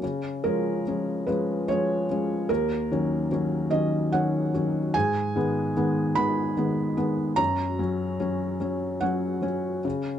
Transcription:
0.03 C#3
0.44 F3 G#3 C#4 A#4
0.87 F3 G#3 C#4
1.27 F3 G#3 C#4 B4
1.68 F3 G#3 C#4 C#5
2.11 F3 G#3 C#4
2.49 D#2 A#4
2.91 D#3 F#3 C#4
3.32 D#3 F#3 C#4
3.70 D#3 F#3 C#4 D#5
4.12 D#3 F#3 C#4 F#5
4.54 D#3 F#3 C#4
4.94 G#2 G#5
5.35 D#3 G#3 B3
5.77 D#3 G#3 B3
6.15 D#3 G#3 B3 B5
6.57 D#3 G#3 B3
6.97 D#3 G#3 B3
7.36 F#2 A#5
7.79 F#3 C#4
8.20 F#3 C#4
8.60 F#3 C#4
9.01 F#3 C#4 F#5
9.42 F#3 C#4
9.85 C#3

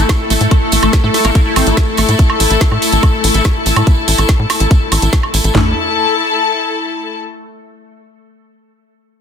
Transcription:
Already playing: A3 E4 A4 A5
0.09 kick, snare, closed hi-hat, high woodblock
0.30 A1 A3, open hi-hat, tambourine
0.41 A2, closed hi-hat, tambourine
0.51 A3, kick, closed hi-hat, tambourine, high woodblock
0.72 A1 A3, open hi-hat, tambourine
0.82 A1 A3, closed hi-hat, tambourine, high woodblock
0.93 kick, snare, closed hi-hat
1.04 A2 A3
1.14 A3, snare, open hi-hat, tambourine
1.24 A1 A#3, closed hi-hat, tambourine, high woodblock
1.35 A#3, kick, closed hi-hat, tambourine
1.46 E4
1.56 A1 C4, open hi-hat, tambourine, high woodblock
1.66 A1 E4, closed hi-hat, tambourine
1.77 kick, snare, closed hi-hat
1.97 A1 A3, open hi-hat, tambourine, high woodblock
2.09 A2, closed hi-hat, tambourine
2.19 kick, closed hi-hat
2.30 high woodblock
2.40 A1, open hi-hat, tambourine
2.50 A1, closed hi-hat, tambourine
2.61 kick, snare, closed hi-hat
2.72 A2, high woodblock
2.82 open hi-hat, tambourine
2.93 A1, closed hi-hat, tambourine
3.02 kick, closed hi-hat, tambourine, high woodblock
3.24 A1, open hi-hat, tambourine
3.34 A1, closed hi-hat, tambourine
3.45 kick, snare, closed hi-hat, high woodblock
3.66 A1, open hi-hat, tambourine
3.76 A2, closed hi-hat, tambourine, high woodblock
3.87 kick, closed hi-hat, tambourine
4.08 A1, open hi-hat, tambourine
4.18 A1, closed hi-hat, tambourine, high woodblock
4.29 kick, snare, closed hi-hat
4.39 A2
4.50 snare, open hi-hat, tambourine, high woodblock
4.60 A1, closed hi-hat, tambourine
4.71 kick, closed hi-hat, tambourine
4.92 A1, open hi-hat, tambourine, high woodblock
5.02 A1, closed hi-hat, tambourine
5.13 kick, snare, closed hi-hat
5.23 high woodblock
5.34 A1, open hi-hat, tambourine
5.44 A1, closed hi-hat, tambourine
5.55 A1 A3 E4, snare, floor tom
5.61 A4
5.67 A5

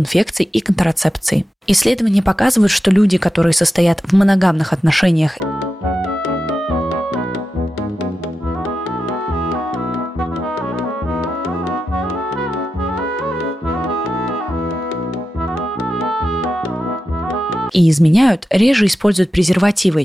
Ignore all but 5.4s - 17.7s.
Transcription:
5.40 C#2 A4, davul high
5.52 davul high
5.60 A3 C#4, davul high
5.80 F#2 A3 C#4 F#5, davul low
5.94 davul high
6.04 A3 C#4 E5, davul high
6.25 D#2 A3 C#4, davul high
6.38 davul high
6.47 A3 C#4 D#5, davul high
6.68 E2 G#3 B3 C#5, davul low
6.81 davul high
6.90 G#3 B3, davul high
7.11 B1 G#3 B3, davul high
7.15 B4
7.24 davul high
7.34 G#3 B3, davul high
7.53 E2 G#3 B3, davul low
7.68 davul high
7.77 G#2 G#3 B3, davul high
7.90 davul high
7.98 F#2 G#3 B3, davul high
8.12 davul high
8.19 E2 G#3 B3
8.24 davul high
8.33 davul high
8.40 E2 E4, davul low
8.45 B3
8.55 D#4 F#4, davul high
8.64 G#3 B3 E4 G#4, davul high
8.85 B1 E4 A4, davul high
8.98 E4 G#4, davul high
9.07 G#3 B3 F#4 A4, davul high
9.21 davul high
9.27 E2, davul low
9.31 E4 G#4
9.42 davul high
9.50 G#3 B3 D#4, davul high
9.55 F#4
9.72 B1 B3, davul high
9.76 E4
9.84 davul high
9.94 G#3 B3, davul high
10.05 davul high
10.14 E2 B3, davul low
10.19 F#4
10.26 davul high
10.31 C#4 E4
10.36 G#3 B3, davul high
10.41 B3 D#4
10.57 B1, davul high
10.61 G#3 C#4
10.69 B3 D#4, davul high
10.79 G#3 B3, davul high
10.84 A3 C#4
10.90 davul high
11.01 E2 D#4, davul low
11.07 B3
11.24 G#3 B3 C#4 E4, davul high
11.35 davul high
11.45 F2 B3 F#4, davul high
11.52 E4 G#4, davul high
11.63 D#4 F#4
11.67 G#3 B3, davul high
11.78 davul high
11.87 F#2 F#4, davul low
11.92 C#4
11.99 G#4, davul high
12.07 C#4 E4, davul high
12.13 A3 F#4 A4
12.31 C#2, davul high
12.36 F#4 B4
12.43 davul high
12.47 F#4 A4
12.53 A3 C#4, davul high
12.65 davul high
12.74 F#2, davul low
12.78 C#4 G#4
12.86 A4, davul high
12.91 F#4
12.97 A3 C#4 B4, davul high
13.02 G#4
13.19 D#2 C#5, davul high
13.23 A4
13.30 G#4 B4, davul high
13.40 A3 C#4, davul high
13.52 davul high
13.61 E2 E4, davul low
13.67 B3
13.74 D#4 F#4, davul high
13.84 G#3 B3 G#4, davul high
13.89 E4
14.04 B1 A4, davul high
14.11 E4
14.27 G#3 B3 G#4, davul high
14.31 E4
14.38 D#4 F#4, davul high
14.48 E2 E4, davul low
14.53 B3
14.59 davul high
14.70 G#3 B3, davul high
14.82 davul high
14.92 B1, davul high
15.03 davul high
15.12 G#3 B3, davul high
15.33 E2 E4, davul low
15.47 F#4, davul high
15.55 G#3 B3 G#4, davul high
15.76 B1 A4, davul high
15.90 G#4, davul high
15.99 G#3 B3 A4, davul high
16.12 davul high
16.19 E2, davul low
16.24 G#4
16.34 davul high
16.41 G#3 B3 F#4, davul high
16.62 B1 E4, davul high
16.70 D#4
16.76 davul high
16.81 B3 E4
16.86 G#3
16.98 davul high
17.05 E2, davul low
17.11 E4
17.19 F#4, davul high
17.26 B3, davul high
17.31 G#3 G#4
17.49 B1, davul high
17.54 A4
17.61 davul high
17.66 G#4

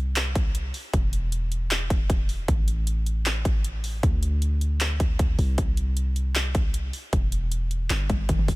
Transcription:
Already playing: C2
0.16 clap, closed hi-hat
0.35 kick, closed hi-hat
0.55 closed hi-hat
0.74 open hi-hat
0.93 E1, kick, closed hi-hat
1.13 closed hi-hat
1.32 closed hi-hat
1.52 closed hi-hat
1.71 clap, closed hi-hat
1.90 kick, closed hi-hat
2.10 kick, closed hi-hat
2.29 open hi-hat
2.48 A1, kick, closed hi-hat
2.68 closed hi-hat
2.87 closed hi-hat
3.06 closed hi-hat
3.26 clap, closed hi-hat
3.45 kick, closed hi-hat
3.64 closed hi-hat
3.84 open hi-hat
4.03 D2, kick, closed hi-hat
4.23 closed hi-hat
4.42 closed hi-hat
4.61 closed hi-hat
4.81 clap, closed hi-hat
5.00 kick, closed hi-hat
5.19 kick, closed hi-hat
5.39 C2, open hi-hat
5.58 kick, closed hi-hat
5.77 closed hi-hat
5.97 closed hi-hat
6.16 closed hi-hat
6.35 clap, closed hi-hat
6.55 kick, closed hi-hat
6.74 closed hi-hat
6.93 open hi-hat
7.13 E1, kick, closed hi-hat
7.32 closed hi-hat
7.52 closed hi-hat
7.71 closed hi-hat
7.90 G1, clap, closed hi-hat
8.10 kick, closed hi-hat, high tom
8.29 kick, closed hi-hat, mid tom
8.39 mid tom
8.48 kick, open hi-hat

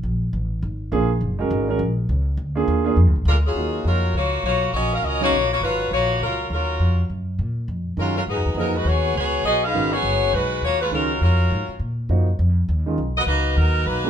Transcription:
0.03 A#1
0.33 A1
0.62 G#1
0.92 A#1 A#3 D4 F4 G#4
1.21 F#1
1.39 G#3 C#4 F#4 A#4
1.51 G#1
1.68 G#3 C#4 F#4 A#4
1.79 A#1
2.09 C#2
2.37 D2
2.55 A#3 D4 F4 G#4
2.68 D#2
2.85 A#3 D4 F4 G#4
2.96 F2
3.07 D2
3.16 A#1
3.25 D2 G#3 D4 F4 A#4
3.46 F#3 C#4 F4 G#4
3.55 D#2 A#3 D#4 F4 F#4
3.85 F2 F#3 C#4 F4 A#4
4.14 C#2 A#3 F4 F#4 C#5
4.43 B1 A#3 F4 F#4 C#5
4.72 A#1 C#4 F#4 A#4 C#5 D#5
4.94 C#4 F#4 A#4 F5
5.02 C#2 C#4 F#4 A#4 D#5
5.21 C#3 F#3 A#3 B3 D#4 F4 F#4 C#5
5.32 A#1
5.52 A#3 F4 F#4 C#5
5.61 G#1 F#3 C#4 F4 B4
5.91 A#1 A#3 F4 F#4 C#5
6.21 C#2 F#3 C#4 F4 A#4
6.50 D#2 F#3 C#4 F4 A#4
6.79 F2
7.10 F#2
7.39 A#2
7.68 F2
7.97 F#2 D#3 F#3 G#3 C#4 F4 A#4
8.17 F#3 C#4 F4 A#4
8.27 G#2 F#3 B3 D#4 G#4
8.36 F#2
8.45 D#2
8.55 F2 F3 A#3 D#4 G#4
8.59 F#3 B3 D#4 A#4
8.75 G#3 D#4 F#4 B4
8.85 D#2 B3 F#4 G#4 C#5
9.14 C#2 B3 F#4 G#4 C#5
9.44 B1 B3 F#4 G#4 D#5
9.64 D#4 G#4 B4 F5
9.73 G#1 D#3 G#3 C#4 F#4
9.92 B3 F#4 G#4 C#5
10.03 F#1
10.33 B1 G#3 D#4 F#4 B4
10.62 D#2 A#3 F4 F#4 C#5
10.81 G#3 C#4 F4 B4
10.91 C#2 D#3 F#3 G#3 C#4 F4 A#4
11.21 F2 F#3 C#4 F4 A#4
11.50 G#2
11.69 muted upright bass stroke
11.79 A#2
12.09 F#2 F3 A#3 D#4 F#4
12.39 F2
12.69 D#2
12.86 D#3 G#3 C#4 F4
12.98 B1
13.17 B3 F#4 A#4 D#5
13.26 C#2 F#3 A#3 D#4 B4
13.57 D#2 F#3 B3 D#4 A#4
13.86 B1 F#3 A#3 D#4 B4
14.04 G#3 A#3 D4 F4

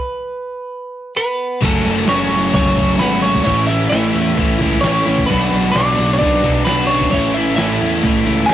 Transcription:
Already playing: B4
1.17 B3 B4
1.61 F#1 F#2 C#3 F#3 A3 C#4 F#4 A4, kick, crash, ride
1.83 F#1 A3 C#4 F#4, ride
1.88 F#3
2.07 F#1 F#2 C#3 F#3 A3 C#4 F#4 C#5, snare, ride
2.29 F#1 A3 C#4 F#4, ride
2.34 F#3
2.52 F#1 F#2 C#3 F#3 A3 C#4 F#4 C#5, kick, ride
2.66 snare
2.76 F#1 F#3 A3 C#4 F#4, kick, ride
2.98 G#1 C#3 F#3 A3 C#4 F#4 B4, snare, ride
3.02 B3
3.20 A3 C#4 F#4 C#5, ride
3.25 F#3 C#4
3.35 kick
3.43 A1 A2 E3 A3 C#4 E4 C#5, kick, ride
3.67 C#4 E4 E5, ride
3.71 A3
3.89 A1 A2 E3 A3 C#4 E4 E5, snare, ride
4.13 E2 A3 C#4 E4, ride
4.37 A1 A2 E3 A3 C#4 E4, kick, ride
4.59 C#2 A2 E3 A3 C#4 E4, kick, ride
4.81 A1 E3 A3 C#4 C#5, snare, ride
4.85 E4
5.04 A1 A3 C#4 E4, ride
5.18 kick
5.26 B1 B2 F#3 B3 D4 B4, kick, ride
5.31 F#4
5.50 B1 F#3 B3 D4 F#4, ride
5.72 B1 B2 F#3 B3 D4 F#4 D5
5.76 snare, ride
5.95 B1 B3 D4 F#4, ride
6.00 F#3
6.13 C#5
6.18 B1 B2 F#3 B3 D4 D5, kick, ride
6.22 D4 F#4
6.33 snare
6.41 B1 B2 F#3 B3 D4 F#4, kick, ride
6.64 B1 F#3 B3 D4 F#4 B4, snare, ride
6.69 B3
6.87 B3 C#4 D4 F#4 C#5, ride
6.91 F#3
7.01 kick
7.10 A1 A2 E3 A3 C#4 E4 C#5, kick, ride
7.14 C#4
7.33 A3 C#4 E4 E5, ride
7.38 E4
7.56 A1 A2 E3 A3 C#4 E4 E5, snare, ride
7.80 E2 A3 C#4 E4, ride
8.02 A1 A2 E3 A3 C#4 E4, kick, ride
8.25 C#2 A2 E3 A3 C#4 E4, ride
8.46 A1 E3 A3 G#4 G#5, snare, ride
8.51 C#4

